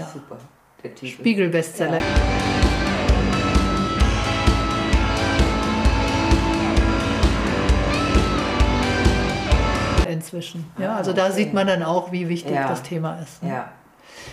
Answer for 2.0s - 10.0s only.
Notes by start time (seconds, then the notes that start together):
Already playing: G2 D3 G3 B3 D4 G4
2.16 kick, ride
2.39 ride
2.63 kick, snare, ride
2.83 D3 G3 B3 D4, ride
2.89 G2
3.08 kick, ride
3.33 E5, ride
3.55 kick, snare, ride
3.77 ride
3.98 A2 E3 A3, kick, crash
4.02 C#4 E4
4.24 E5, ride
4.46 kick, snare, ride
4.70 ride
4.93 A2 E3 A3 A4, kick, ride
4.97 C#4 E4
5.17 G4, ride
5.39 A4, kick, snare, ride
5.63 ride
5.83 A2 E3 A3 C#4, kick, ride
5.88 E4
6.08 ride
6.31 kick, snare, ride
6.53 ride
6.74 A2 E3, kick, ride
6.78 A3 C#4 E4
7.00 ride
7.23 kick, snare, ride
7.42 G2 D3 G3 B3
7.47 D4, ride
7.69 kick, ride
7.91 E5, ride
8.15 kick, snare, ride
8.35 G3 B3 D4, ride
8.40 G2 D3 D5
8.60 A4, kick, ride
8.82 G4, ride
9.05 G4, kick, snare, ride
9.29 ride
9.50 D3 F#3 A4, kick, ride
9.55 A3 D4
9.75 ride
9.97 kick, snare, ride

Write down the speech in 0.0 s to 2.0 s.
ja. super. Spiegel-Bestseller